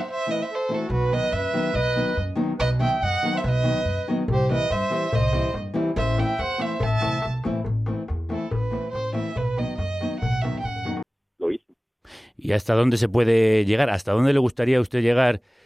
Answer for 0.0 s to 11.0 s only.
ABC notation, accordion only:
X:1
M:2/4
L:1/16
Q:1/4=142
K:none
V:1 name="Accordion"
c2 B c A2 ^F2 | ^F2 B2 B4 | B4 z4 | B2 e2 ^d3 c |
B6 z2 | G2 B2 c4 | c4 z4 | c2 e2 c2 c2 |
e4 z4 | z8 | z8 | z8 |
z8 |]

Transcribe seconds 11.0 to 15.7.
¿Y hasta dónde se puede llegar? ¿Hasta dónde le gustaría a usted llegar